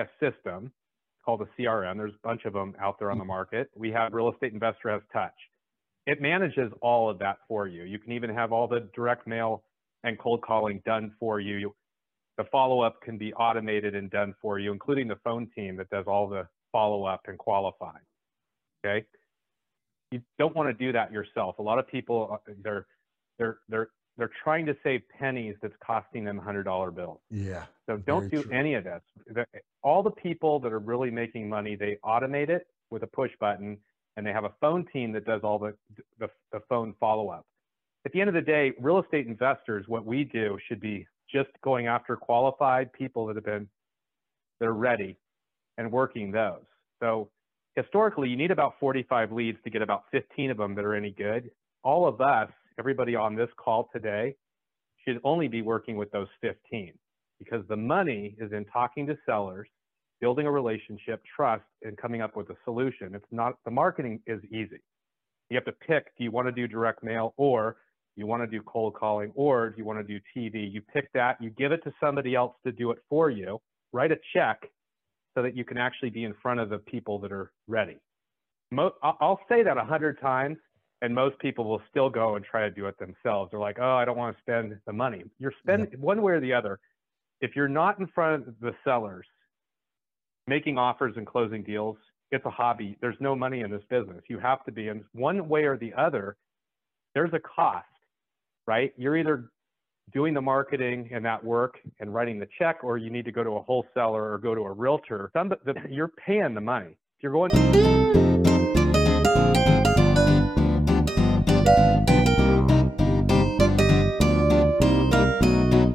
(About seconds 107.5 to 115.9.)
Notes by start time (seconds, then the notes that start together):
107.53 C2 C3 F3 C4 D#4 A4 C5
107.73 C4 A4
107.83 C3 F3 C4 D#4 A4
108.14 F2 C3 F3 A#3 C4 D#4 G4 A4
108.44 C3 F3 C4 D#4 A4 C5
108.75 D2 D3 F3 C4 D4 F4 G#4 D5
108.94 G#4 D#5
109.05 D3 F3 C4 D4 G#4
109.24 G#4 F5
109.35 A#1 D3 F3 C4 D4 G#4
109.55 C5 G5
109.66 G#1 D3 F3 C4 D4 G#4
109.85 G#4 F5
109.96 G1 D3 F3 B3 D4 F4 G4 D5
110.16 D4 B4
110.27 D3 F3 B3 D4 G4
110.57 D2 D3 F3 B3 D4 G4
110.87 D3 F3 B3 D4 G4
111.05 G4 D#5
111.17 G1 D3 F3 B3 D4 G4
111.47 G1 D3 F3 B3 D4 F4 G4 D5
111.65 B4 F5
111.76 G#1 D3 F3 B3 D4 G4
112.07 B1 D3 F3 B3 D4 G4 B4 G5
112.25 A#4 G5
112.38 C2 C3 G3 A#3 D#4 G4
112.68 C3 G3 A#3 D#4 G4
112.98 G1 C3 G3 A#3 D#4 G4
113.29 C3 G3 A#3 D#4 G4 C5
113.59 G1 D3 F3 B3 D4 F4 G4 D5
113.78 G4 D#5
113.89 D3 F3 B3 D4 G4
114.20 D2 D3 F3 B3 D4 F4 G4 D5
114.50 D3 F3 B3 D4 G4
114.80 C2 C3 G3 A#3 D#4 G4 C5
115.11 C3 G3 A#3 D#4 G4 A#4 F5
115.41 B1 B2 F#3 A3 D#4 F#4 D#5
115.71 B2 F#3 A3 D#4 F#4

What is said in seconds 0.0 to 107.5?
a system called a CRM. There's a bunch of them out there on the mm-hmm. market. We have Real Estate Investor has Touch. it manages all of that for you. You can even have all the direct mail and cold calling done for you. The follow up can be automated and done for you, including the phone team that does all the follow up and qualifying. Okay. You don't want to do that yourself. A lot of people, uh, they're, they're, they're, they're trying to save pennies that's costing them hundred dollar bills. Yeah. So don't do true. any of this. All the people that are really making money, they automate it with a push button and they have a phone team that does all the, the, the phone follow up. At the end of the day, real estate investors, what we do should be just going after qualified people that have been, that are ready and working those. So historically, you need about 45 leads to get about 15 of them that are any good. All of us, everybody on this call today, should only be working with those 15 because the money is in talking to sellers building a relationship, trust, and coming up with a solution. It's not, the marketing is easy. You have to pick, do you want to do direct mail or you want to do cold calling or do you want to do TV? You pick that, you give it to somebody else to do it for you, write a check so that you can actually be in front of the people that are ready. Mo- I'll say that a hundred times and most people will still go and try to do it themselves. They're like, oh, I don't want to spend the money. You're spending one way or the other. If you're not in front of the sellers making offers and closing deals, it's a hobby. There's no money in this business. You have to be in one way or the other. There's a cost, right? You're either doing the marketing and that work and writing the check, or you need to go to a wholesaler or go to a realtor. Some, you're paying the money. If you're going